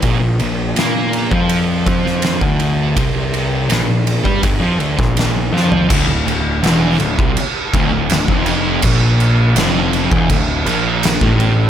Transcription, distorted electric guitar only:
\new Staff \with { instrumentName = "Distorted electric guitar" } { \clef bass \time 4/4 \key d \minor \tempo 4 = 82 bes,16 bes,16 bes,8 bes8. f8. f8. d8. | c4 bes,16 bes,8 g16 g,16 f16 d16 bes,8. f8 | d,16 d,16 d,8 e,8 d,16 c16 r8 d,16 d,16 d,16 f,8. | bes,4 f,8. e,16 d,8 bes,8. a,8. | }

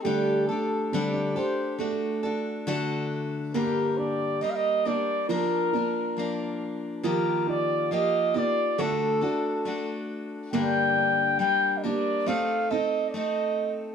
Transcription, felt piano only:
\new Staff \with { instrumentName = "Felt piano" } { \time 4/4 \key g \minor \tempo 4 = 69 <a g'>8 a8 c'16 d'16 g'8 a8 d'8 fis'4 | bes8 d'4 <bes d' g'>8 f8 <f bes d'>4. | f8 ees'4 <bes ees' g'>8 a8 <a d' fis'>4. | bes8 d'4 <bes d' g'>8 c'8 <c' ees' a'>4. | }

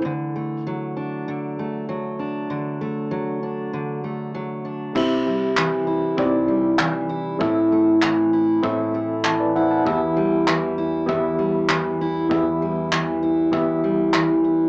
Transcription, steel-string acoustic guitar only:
\new Staff \with { instrumentName = "Steel-string acoustic guitar" } { \clef bass \time 4/4 \key e \minor \tempo 4 = 98 d8 a8 fis8 d'8 d8 a8 fis8 d'8 | d8 a8 fis8 d'8 d8 a8 fis8 d'8 | <c e'>8 g8 e8 e'8 c8 g8 e8 e'8 | <a, e'>8 a8 e8 e'8 a,8 a8 e8 e'8 |
<e, e'>8 g8 e8 e'8 e,8 g8 e8 e'8 | <e, e'>8 g8 e8 e'8 e,8 g8 e8 e'8 | }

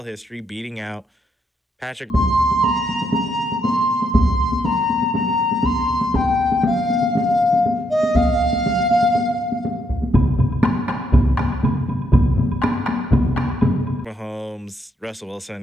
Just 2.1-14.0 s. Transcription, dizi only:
\new Staff \with { instrumentName = "Dizi" } { \time 4/4 \tempo 4 = 120 c'''4 bes''4 bes''4 c'''4 | c'''4 bes''4 bes''4 c'''4 | g''4 f''4 f''4 r8 ees''8 | f''2. r4 |
r1 | r1 | }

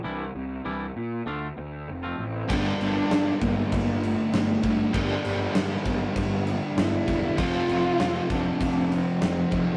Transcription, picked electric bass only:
\new Staff \with { instrumentName = "Picked electric bass" } { \clef bass \time 4/4 \key g \dorian \tempo 4 = 98 c,8 c,8 c,8 bes,8 d,8 d,8 f,,8 a,,8 | g,,8 g,,8 g,8 g,,8 g,,4 g,,8 g,,8 | g,,8 g,,8 g,8 g,,8 g,,4 g,,8 e,,8 | f,,8 f,,8 f,8 f,,8 f,,4 f,,8 f,,8 | }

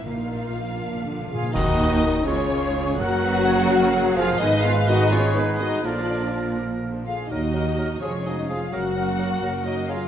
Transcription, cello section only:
\new Staff \with { instrumentName = "Cello section" } { \clef bass \time 6/8 \key ees \minor \tempo 4. = 83 bes,4. bes,8 d8 bes,8 | ees,4. des,4. | ges,2~ ges,8 f,8 | aes,2. |
bes,2~ bes,8 r8 | ees,4. f,4. | ges,4. ges,4. | }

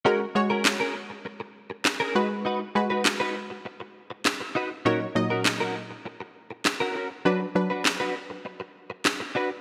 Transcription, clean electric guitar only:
\new Staff \with { instrumentName = "Clean electric guitar" } { \time 4/4 \key fis \major \tempo 4 = 100 <cis' gis' ais'>16 r8 <cis' gis' ais'>16 r16 <cis' gis' ais'>16 r4. r16 <cis' gis' ais'>16 <dis' fis' b'>16 r16 | <dis' fis' b'>16 r8 <dis' fis' b'>16 r16 <dis' fis' b'>16 r2 <dis' fis' b'>16 r16 | <cis' fis' ais'>16 r8 <cis' fis' ais'>16 r16 <cis' fis' ais'>16 r4. r16 <cis' fis' ais'>16 <cis' fis' ais'>16 r16 | <d' fis' b'>16 r8 <d' fis' b'>16 r16 <d' fis' b'>16 r2 <d' fis' b'>16 r16 | }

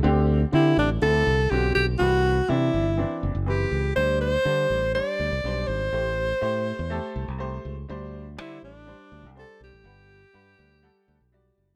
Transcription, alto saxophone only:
\new Staff \with { instrumentName = "Alto saxophone" } { \time 4/4 \key d \mixolydian \tempo 4 = 122 r4 e'8 d'8 a'4 g'8 g'8 | fis'4 e'4. r8 g'4 | c''8 c''4. d''4. c''8~ | c''2.~ c''8 r8 |
r4 e'8 d'4. a'8 g'8~ | g'2.~ g'8 r8 | }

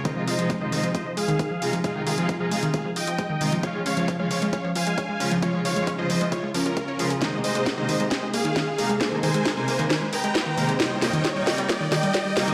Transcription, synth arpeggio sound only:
\new Staff \with { instrumentName = "Synth arpeggio sound" } { \clef bass \time 4/4 \key f \minor \tempo 4 = 134 ees16 f16 f'16 f16 aes16 ees16 ees16 f16 f'16 f16 aes16 ees16 ees16 f16 f'16 f16 | aes16 ees16 ees16 f16 f'16 f16 aes16 ees16 ees16 f16 f'16 f16 aes16 ees16 ees16 f16 | des''16 aes16 des'16 f16 f16 aes16 des''16 aes16 des'16 f16 f16 aes16 des''16 aes16 des'16 f16 | f16 aes16 des''16 aes16 des'16 f16 f16 aes16 des''16 aes16 f16 f'16 f''16 des''16 aes'16 aes'16 |
ees16 aes16 aes'16 aes16 bes16 ees16 ees16 aes16 aes'16 aes16 bes16 ees16 ees16 aes16 aes'16 aes16 | bes16 ees16 ees16 aes16 aes'16 aes16 bes16 ees16 ees16 aes16 aes'16 aes16 bes16 ees16 ees16 aes16 | g'16 g16 bes16 ees16 ees16 g16 g'16 g16 bes16 ees16 ees16 g16 g'16 g16 bes16 ees16 | }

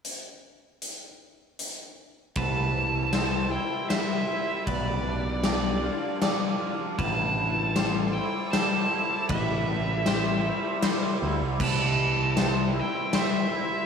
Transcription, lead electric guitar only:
\new Staff \with { instrumentName = "Lead electric guitar" } { \time 3/4 \key c \major \tempo 4 = 78 r2. | a''4. g''8 e''4 | d''2~ d''8 r8 | a''4. g''8 a''4 |
e''2 r4 | a''4. g''8 e''4 | }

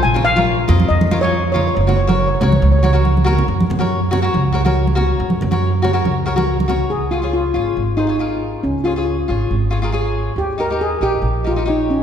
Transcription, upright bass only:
\new Staff \with { instrumentName = "Upright bass" } { \clef bass \time 4/4 \key ges \lydian \tempo 4 = 139 bes,,4. f,8 f,2 | ges,,4. des,8 des,2 | ges,8 ges,4. des,2 | ges,8 ges,4. des,2 |
des,4. aes,,8 aes,,2 | des,4. aes,,8 aes,,2 | ees,4. bes,,8 bes,,2 | }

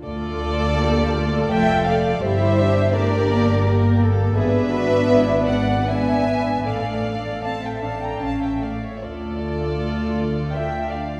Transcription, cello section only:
\new Staff \with { instrumentName = "Cello section" } { \time 3/4 \key d \minor \tempo 4 = 80 f'4 g'8 a'4. | g'2 bes'8 a'8 | gis'8 fis'8 e'8 d'8 b'4 | a'2~ a'8 r8 |
r4 f'4 d'4 | }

